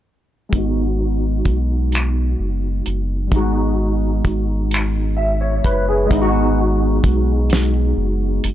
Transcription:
0.49 G#3 B3, kick, closed hi-hat
0.54 G#1 D#4 F#4
1.45 B1, kick, closed hi-hat
1.92 finger snap, closed hi-hat
2.40 F#1
2.86 F#1, closed hi-hat
3.27 G3 B3
3.32 G#1 G#3 D#4, kick, closed hi-hat
3.36 F#4
4.25 G#1, kick, closed hi-hat
4.71 finger snap, closed hi-hat
5.17 E5
5.41 C#5
5.64 F#1 B4, kick, closed hi-hat
5.89 G#4
6.06 G#3 B3
6.11 G#1 D#4, kick, closed hi-hat
6.15 E4
6.21 F#4
7.04 B1, kick, closed hi-hat
7.50 snare, closed hi-hat
7.98 F#1
8.44 F#1, closed hi-hat

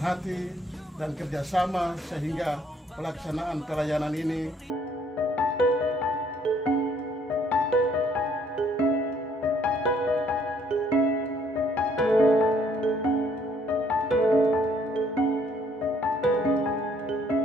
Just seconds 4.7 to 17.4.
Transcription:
Already playing: C#4 F#5
5.17 D#5
5.38 A5
5.59 B4
5.81 D#5
6.02 A5
6.45 A4
6.66 C#4 F#5
7.30 D#5
7.51 A5
7.72 B4
7.94 D#5
8.15 G#5
8.58 G#4
8.79 C#4 E5
9.43 D#5
9.64 G#5
9.85 B4
10.07 D#5
10.28 G#5
10.71 G#4
10.92 C#4 E5
11.56 D#5
11.77 G#5
11.98 A3 B4
12.19 C#4 D#5
12.41 A5
12.83 A4
13.04 C#4 F#5
13.68 D#5
13.90 A5
14.11 A3 B4
14.32 C#4 D#5
14.53 A5
14.96 A4
15.17 C#4 F#5
15.81 D#5
16.03 A5
16.23 G#3 B4
16.45 C#4 D#5
16.66 G#5
17.09 G#4
17.29 C#4 E5

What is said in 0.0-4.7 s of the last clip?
hati dan kerjasama sehingga pelaksanaan pelayanan ini